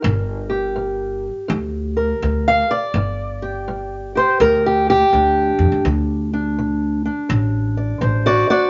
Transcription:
0, 0, Header, 1, 3, 480
1, 0, Start_track
1, 0, Key_signature, -2, "minor"
1, 0, Tempo, 725514
1, 28, Time_signature, 4, 2, 24, 8
1, 5755, End_track
2, 0, Start_track
2, 0, Title_t, "Steel-string acoustic guitar"
2, 0, Program_c, 0, 25
2, 0, Note_on_c, 0, 67, 51
2, 0, Note_on_c, 0, 70, 101
2, 16, Note_on_c, 0, 43, 80
2, 326, Note_off_c, 0, 67, 0
2, 328, Note_on_c, 0, 67, 48
2, 469, Note_off_c, 0, 43, 0
2, 501, Note_on_c, 0, 43, 69
2, 833, Note_off_c, 0, 70, 0
2, 952, Note_off_c, 0, 43, 0
2, 981, Note_on_c, 0, 43, 80
2, 1301, Note_on_c, 0, 70, 50
2, 1432, Note_off_c, 0, 43, 0
2, 1475, Note_on_c, 0, 43, 76
2, 1639, Note_on_c, 0, 77, 104
2, 1789, Note_off_c, 0, 70, 0
2, 1791, Note_on_c, 0, 74, 103
2, 1796, Note_off_c, 0, 77, 0
2, 1920, Note_off_c, 0, 43, 0
2, 1928, Note_off_c, 0, 67, 0
2, 1955, Note_on_c, 0, 43, 80
2, 2265, Note_on_c, 0, 67, 48
2, 2400, Note_off_c, 0, 43, 0
2, 2433, Note_on_c, 0, 43, 74
2, 2741, Note_off_c, 0, 67, 0
2, 2748, Note_on_c, 0, 67, 48
2, 2753, Note_off_c, 0, 74, 0
2, 2760, Note_on_c, 0, 72, 92
2, 2879, Note_off_c, 0, 43, 0
2, 2916, Note_off_c, 0, 72, 0
2, 2916, Note_on_c, 0, 43, 75
2, 2919, Note_on_c, 0, 70, 95
2, 3076, Note_off_c, 0, 70, 0
2, 3077, Note_off_c, 0, 67, 0
2, 3085, Note_on_c, 0, 67, 89
2, 3232, Note_off_c, 0, 67, 0
2, 3240, Note_on_c, 0, 67, 111
2, 3360, Note_off_c, 0, 43, 0
2, 3392, Note_on_c, 0, 43, 72
2, 3398, Note_on_c, 0, 62, 50
2, 3839, Note_off_c, 0, 43, 0
2, 3874, Note_on_c, 0, 50, 81
2, 3877, Note_off_c, 0, 67, 0
2, 4188, Note_off_c, 0, 62, 0
2, 4190, Note_on_c, 0, 62, 50
2, 4319, Note_off_c, 0, 50, 0
2, 4357, Note_on_c, 0, 50, 71
2, 4665, Note_off_c, 0, 62, 0
2, 4667, Note_on_c, 0, 62, 49
2, 4800, Note_off_c, 0, 50, 0
2, 4824, Note_on_c, 0, 50, 73
2, 5143, Note_on_c, 0, 74, 47
2, 5273, Note_off_c, 0, 50, 0
2, 5299, Note_on_c, 0, 50, 77
2, 5304, Note_on_c, 0, 72, 53
2, 5464, Note_on_c, 0, 66, 86
2, 5466, Note_off_c, 0, 74, 0
2, 5469, Note_on_c, 0, 74, 99
2, 5616, Note_off_c, 0, 66, 0
2, 5617, Note_off_c, 0, 74, 0
2, 5624, Note_on_c, 0, 66, 87
2, 5627, Note_on_c, 0, 74, 98
2, 5750, Note_off_c, 0, 50, 0
2, 5755, Note_off_c, 0, 62, 0
2, 5755, Note_off_c, 0, 66, 0
2, 5755, Note_off_c, 0, 72, 0
2, 5755, Note_off_c, 0, 74, 0
2, 5755, End_track
3, 0, Start_track
3, 0, Title_t, "Upright bass"
3, 0, Program_c, 1, 32
3, 28, Note_on_c, 1, 31, 110
3, 842, Note_off_c, 1, 31, 0
3, 991, Note_on_c, 1, 38, 109
3, 1397, Note_off_c, 1, 38, 0
3, 1472, Note_on_c, 1, 38, 90
3, 1733, Note_off_c, 1, 38, 0
3, 1945, Note_on_c, 1, 31, 102
3, 2760, Note_off_c, 1, 31, 0
3, 2911, Note_on_c, 1, 38, 108
3, 3318, Note_off_c, 1, 38, 0
3, 3393, Note_on_c, 1, 38, 85
3, 3654, Note_off_c, 1, 38, 0
3, 3696, Note_on_c, 1, 41, 86
3, 3776, Note_off_c, 1, 41, 0
3, 3783, Note_on_c, 1, 38, 78
3, 3862, Note_off_c, 1, 38, 0
3, 3869, Note_on_c, 1, 38, 99
3, 4681, Note_off_c, 1, 38, 0
3, 4828, Note_on_c, 1, 33, 105
3, 5234, Note_off_c, 1, 33, 0
3, 5302, Note_on_c, 1, 33, 85
3, 5566, Note_off_c, 1, 33, 0
3, 5755, End_track
0, 0, End_of_file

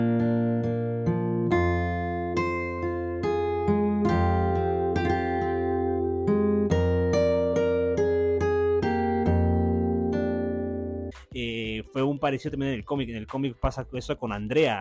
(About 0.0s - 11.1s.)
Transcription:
0, 0, Header, 1, 2, 480
1, 0, Start_track
1, 0, Tempo, 870827
1, 835, Time_signature, 6, 3, 24, 8
1, 2269, Tempo, 859599
1, 6175, End_track
2, 0, Start_track
2, 0, Title_t, "Steel-string acoustic guitar"
2, 0, Program_c, 0, 25
2, 0, Note_on_c, 0, 46, 75
2, 0, Note_on_c, 0, 53, 50
2, 0, Note_on_c, 0, 58, 38
2, 0, Note_on_c, 0, 62, 47
2, 0, Note_on_c, 0, 70, 83
2, 100, Note_off_c, 0, 62, 0
2, 107, Note_on_c, 0, 62, 44
2, 343, Note_off_c, 0, 58, 0
2, 350, Note_on_c, 0, 58, 45
2, 583, Note_off_c, 0, 53, 0
2, 586, Note_on_c, 0, 53, 54
2, 802, Note_off_c, 0, 53, 0
2, 805, Note_off_c, 0, 58, 0
2, 805, Note_off_c, 0, 62, 0
2, 830, Note_on_c, 0, 41, 73
2, 832, Note_off_c, 0, 70, 0
2, 833, Note_off_c, 0, 46, 0
2, 835, Note_on_c, 0, 65, 89
2, 1302, Note_off_c, 0, 65, 0
2, 1304, Note_on_c, 0, 72, 105
2, 1556, Note_on_c, 0, 65, 46
2, 1779, Note_off_c, 0, 72, 0
2, 1782, Note_on_c, 0, 68, 90
2, 2026, Note_on_c, 0, 56, 56
2, 2226, Note_off_c, 0, 68, 0
2, 2231, Note_off_c, 0, 65, 0
2, 2231, Note_on_c, 0, 65, 76
2, 2239, Note_off_c, 0, 56, 0
2, 2253, Note_on_c, 0, 67, 95
2, 2264, Note_off_c, 0, 41, 0
2, 2266, Note_on_c, 0, 41, 77
2, 2512, Note_on_c, 0, 60, 45
2, 2731, Note_off_c, 0, 67, 0
2, 2738, Note_on_c, 0, 67, 89
2, 2752, Note_off_c, 0, 65, 0
2, 2789, Note_on_c, 0, 65, 72
2, 2808, Note_off_c, 0, 67, 0
2, 2815, Note_on_c, 0, 67, 81
2, 2987, Note_off_c, 0, 60, 0
2, 2993, Note_on_c, 0, 60, 46
2, 3307, Note_off_c, 0, 65, 0
2, 3473, Note_on_c, 0, 56, 61
2, 3680, Note_off_c, 0, 60, 0
2, 3681, Note_off_c, 0, 56, 0
2, 3701, Note_off_c, 0, 67, 0
2, 3708, Note_off_c, 0, 41, 0
2, 3711, Note_on_c, 0, 41, 79
2, 3718, Note_on_c, 0, 70, 100
2, 3953, Note_on_c, 0, 74, 110
2, 4184, Note_off_c, 0, 70, 0
2, 4191, Note_on_c, 0, 70, 95
2, 4420, Note_off_c, 0, 70, 0
2, 4422, Note_on_c, 0, 68, 89
2, 4657, Note_off_c, 0, 68, 0
2, 4661, Note_off_c, 0, 74, 0
2, 4664, Note_on_c, 0, 68, 82
2, 4896, Note_off_c, 0, 68, 0
2, 4897, Note_on_c, 0, 58, 64
2, 4898, Note_on_c, 0, 67, 87
2, 5132, Note_off_c, 0, 41, 0
2, 5134, Note_off_c, 0, 67, 0
2, 5139, Note_on_c, 0, 41, 72
2, 5141, Note_on_c, 0, 67, 73
2, 5625, Note_on_c, 0, 62, 45
2, 6175, Note_off_c, 0, 41, 0
2, 6175, Note_off_c, 0, 58, 0
2, 6175, Note_off_c, 0, 62, 0
2, 6175, Note_off_c, 0, 67, 0
2, 6175, End_track
0, 0, End_of_file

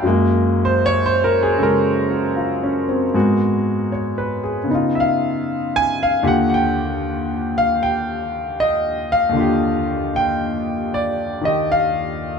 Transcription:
0, 0, Header, 1, 2, 480
1, 0, Start_track
1, 0, Tempo, 775194
1, 25, Time_signature, 4, 2, 24, 8
1, 7667, End_track
2, 0, Start_track
2, 0, Title_t, "Grand piano"
2, 0, Program_c, 0, 0
2, 0, Control_c, 0, 64, 127
2, 15, Note_on_c, 0, 42, 55
2, 21, Note_on_c, 0, 54, 59
2, 33, Control_c, 0, 64, 0
2, 34, Note_on_c, 0, 56, 57
2, 42, Note_on_c, 0, 58, 68
2, 142, Control_c, 0, 64, 127
2, 402, Note_on_c, 0, 72, 83
2, 490, Note_off_c, 0, 72, 0
2, 531, Note_on_c, 0, 73, 101
2, 655, Note_on_c, 0, 72, 85
2, 677, Note_off_c, 0, 73, 0
2, 769, Note_on_c, 0, 70, 78
2, 821, Note_off_c, 0, 72, 0
2, 875, Note_off_c, 0, 70, 0
2, 884, Note_on_c, 0, 68, 77
2, 971, Note_off_c, 0, 68, 0
2, 981, Note_on_c, 0, 49, 43
2, 983, Note_on_c, 0, 69, 52
2, 991, Note_off_c, 0, 56, 0
2, 1001, Note_on_c, 0, 56, 45
2, 1009, Note_on_c, 0, 70, 76
2, 1015, Note_off_c, 0, 69, 0
2, 1306, Note_on_c, 0, 66, 45
2, 1463, Note_on_c, 0, 65, 45
2, 1557, Note_off_c, 0, 66, 0
2, 1631, Note_on_c, 0, 61, 49
2, 1769, Note_off_c, 0, 65, 0
2, 1787, Note_on_c, 0, 60, 50
2, 1880, Note_off_c, 0, 61, 0
2, 1937, Note_off_c, 0, 56, 0
2, 1943, Note_off_c, 0, 42, 0
2, 1945, Note_off_c, 0, 49, 0
2, 1945, Note_on_c, 0, 44, 55
2, 1946, Note_off_c, 0, 54, 0
2, 1947, Note_on_c, 0, 56, 47
2, 1950, Note_on_c, 0, 59, 48
2, 1954, Note_on_c, 0, 66, 59
2, 1956, Note_off_c, 0, 58, 0
2, 1956, Control_c, 0, 64, 0
2, 2038, Note_off_c, 0, 60, 0
2, 2071, Control_c, 0, 64, 127
2, 2414, Note_off_c, 0, 70, 0
2, 2429, Note_on_c, 0, 73, 49
2, 2588, Note_on_c, 0, 71, 54
2, 2732, Note_off_c, 0, 73, 0
2, 2746, Note_on_c, 0, 68, 46
2, 2838, Note_off_c, 0, 71, 0
2, 2872, Note_on_c, 0, 49, 47
2, 2885, Note_off_c, 0, 59, 0
2, 2894, Note_on_c, 0, 59, 41
2, 2907, Note_off_c, 0, 44, 0
2, 2908, Note_off_c, 0, 56, 0
2, 2912, Note_off_c, 0, 66, 0
2, 2915, Note_on_c, 0, 63, 43
2, 2916, Control_c, 0, 64, 0
2, 2939, Note_on_c, 0, 65, 53
2, 2997, Note_off_c, 0, 68, 0
2, 3019, Control_c, 0, 64, 127
2, 3067, Note_on_c, 0, 76, 56
2, 3097, Note_on_c, 0, 77, 78
2, 3121, Note_off_c, 0, 76, 0
2, 3538, Note_off_c, 0, 77, 0
2, 3567, Note_on_c, 0, 80, 100
2, 3713, Note_off_c, 0, 80, 0
2, 3732, Note_on_c, 0, 77, 84
2, 3850, Note_off_c, 0, 49, 0
2, 3853, Note_off_c, 0, 65, 0
2, 3857, Note_on_c, 0, 39, 62
2, 3860, Note_on_c, 0, 50, 55
2, 3861, Note_off_c, 0, 59, 0
2, 3862, Note_on_c, 0, 65, 56
2, 3868, Note_on_c, 0, 67, 70
2, 3872, Note_off_c, 0, 63, 0
2, 3876, Note_off_c, 0, 77, 0
2, 3876, Control_c, 0, 64, 0
2, 3885, Note_on_c, 0, 78, 79
2, 3992, Control_c, 0, 64, 127
2, 4013, Note_off_c, 0, 78, 0
2, 4023, Note_on_c, 0, 78, 62
2, 4050, Note_on_c, 0, 79, 81
2, 4078, Note_off_c, 0, 78, 0
2, 4205, Note_off_c, 0, 79, 0
2, 4692, Note_on_c, 0, 77, 91
2, 4833, Note_off_c, 0, 77, 0
2, 4847, Note_on_c, 0, 79, 82
2, 5293, Note_off_c, 0, 79, 0
2, 5326, Note_on_c, 0, 75, 84
2, 5634, Note_off_c, 0, 75, 0
2, 5648, Note_on_c, 0, 77, 99
2, 5744, Note_off_c, 0, 39, 0
2, 5753, Note_on_c, 0, 39, 59
2, 5765, Note_off_c, 0, 50, 0
2, 5774, Note_on_c, 0, 50, 57
2, 5785, Note_off_c, 0, 65, 0
2, 5788, Note_off_c, 0, 67, 0
2, 5799, Note_on_c, 0, 65, 55
2, 5821, Note_on_c, 0, 67, 62
2, 6250, Note_off_c, 0, 77, 0
2, 6291, Note_on_c, 0, 79, 89
2, 6480, Note_off_c, 0, 79, 0
2, 6775, Note_on_c, 0, 74, 79
2, 7060, Note_off_c, 0, 74, 0
2, 7067, Note_on_c, 0, 51, 43
2, 7074, Note_off_c, 0, 67, 0
2, 7083, Note_on_c, 0, 67, 50
2, 7092, Note_on_c, 0, 75, 80
2, 7235, Note_off_c, 0, 75, 0
2, 7255, Note_on_c, 0, 77, 92
2, 7443, Note_off_c, 0, 77, 0
2, 7667, Note_off_c, 0, 39, 0
2, 7667, Note_off_c, 0, 50, 0
2, 7667, Note_off_c, 0, 51, 0
2, 7667, Note_off_c, 0, 65, 0
2, 7667, Note_off_c, 0, 67, 0
2, 7667, End_track
0, 0, End_of_file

